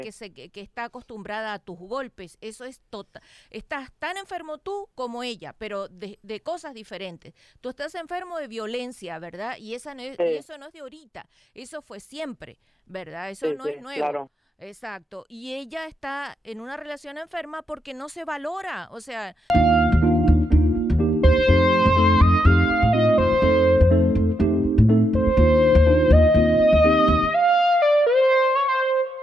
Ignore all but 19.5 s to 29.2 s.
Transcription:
X:1
M:4/4
L:1/16
Q:"Swing 16ths" 1/4=124
K:Cdor
V:1 name="Analog synth lead"
f6 z8 c2- | c6 e2 f4 e2 c2- | c6 z8 c2- | c6 e8- e2 |
f4 d2 c4 _d c3 z2 |]
V:2 name="Tine electric piano"
[B,DEF]4 [B,DEF]4 [B,DEF]4 [B,DEG]4 | [A,CEG]4 [A,CEA]4 [A,CEG]4 [A,CEF]4 | [A,CEA]4 [A,CEA]4 [A,CEG]4 [A,CEA]4 | [B,DEF]4 [B,DEF]4 [B,CEF]4 [B,CEG]4 |
z16 |]
V:3 name="Upright bass" clef=bass
E,,3 E,,3 E,, z E,,2 z E,,2 z E,, z | F,,3 F,,3 F,, z F,,2 z A,,2 z F,, z | F,,3 F,,3 F,, z F,,2 z A,,2 z F,, z | E,,3 E,,3 E,, z E,,2 z E,,2 z E,, z |
z16 |]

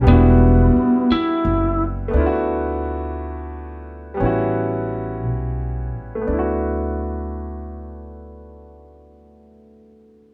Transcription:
X:1
M:6/8
L:1/8
Q:3/8=58
K:D
V:1 name="Grand piano"
[G,B,DEF]6 | [A,B,DE=F^F]6 | [G,B,CEF]6 | [A,B,DEF]6- |
[A,B,DEF]6 |]
V:2 name="Lead electric guitar"
B,3 E2 z | z6 | z6 | z6 |
z6 |]
V:3 name="Upright bass" clef=bass
E,,,2 z2 F,,,2 | D,,6 | A,,,3 B,,,2 A,,, | D,,6- |
D,,6 |]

